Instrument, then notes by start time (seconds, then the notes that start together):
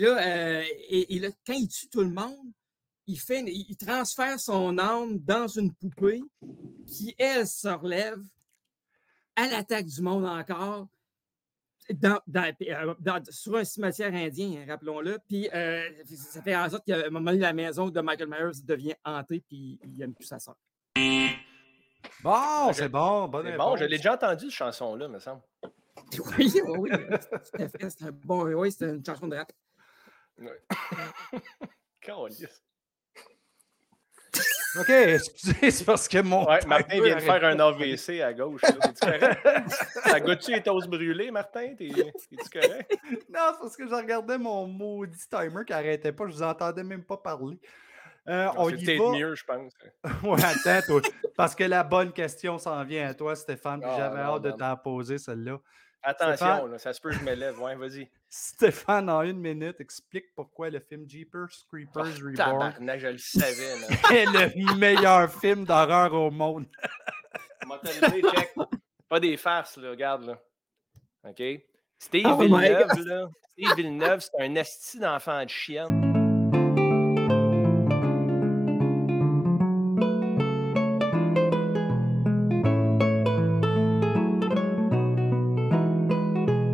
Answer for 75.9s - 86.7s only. hollow-body jazz guitar
Already playing: A2 E3 A3 C#4 E4
76.03 C#4
76.14 A3 C#4
76.52 D3 A3 C4 F4
76.77 G4
76.91 A3
77.17 A4
77.27 A2 C5
77.52 F4
77.64 E3
77.86 D3
77.91 D5
78.02 C#3 G#3 D4 F4
78.29 F4
78.42 G#3
78.68 D4
78.80 C#3 F4
79.09 F4
79.21 D3
79.45 F3
79.60 F#3
79.97 A3
80.01 B4
80.22 F#4
80.37 C#3 A4
80.75 A3 C#5
81.01 D5
81.12 E3 G#3 D4 F4
81.36 C5
81.52 G#3 B4
81.75 G#4
81.90 B2
82.26 G#3
82.51 F4
82.63 A2 A3 C#4 E4 C#5
83.00 A3 C#5
83.26 B4
83.38 E3
83.63 A4
83.76 A3
84.02 G#4
84.15 F#3 A3 E4
84.42 A4
84.51 G#3 C5
84.56 C#5
84.78 A3
84.91 B2 B3 D#4 F#4
85.17 F#4
85.32 B3
85.57 A4
85.71 E3 G#3 D#4 F#4 B4
86.09 G#3 B4
86.35 F#4
86.47 B2 G#4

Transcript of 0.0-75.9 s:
là, euh, et, là, quand il tue tout le monde, il, fait, il transfère son âme dans une poupée qui, elle, se relève à l'attaque du monde encore. euh, sur un cimetière indien, rappelons-le. Puis euh, ça fait en sorte qu'à un moment donné, la maison de Michael Myers devient hantée, puis il n'aime plus sa soeur. Bon, c'est bon. Bonne bon, je l'ai déjà entendu, cette chanson-là, me semble. Oui, oui, c'est un bon, oui, c'est une chanson de rap. Oui. OK, excusez, c'est parce que mon. Ouais, Martin vient de faire un AVC à gauche. Es-tu correct? Ta goûté est os brûlée, Martin? Es-tu correct? Non, c'est parce que je regardais mon maudit timer qui n'arrêtait pas. Je vous entendais même pas parler. Euh, on y va. mieux, je pense. ouais, attends, toi. Parce que la bonne question s'en vient à toi, Stéphane. Ah, J'avais hâte de t'en poser, celle-là. Attention, là, ça se peut que je me lève. Ouais, vas-y. Stéphane, en une minute, explique pourquoi le film Jeepers Creepers oh, Reborn je le savais, est le meilleur film d'horreur au monde. check. Pas des farces, là, regarde, là. OK? Steve oh Villeneuve, là. Steve Villeneuve, c'est un esti d'enfant de chienne.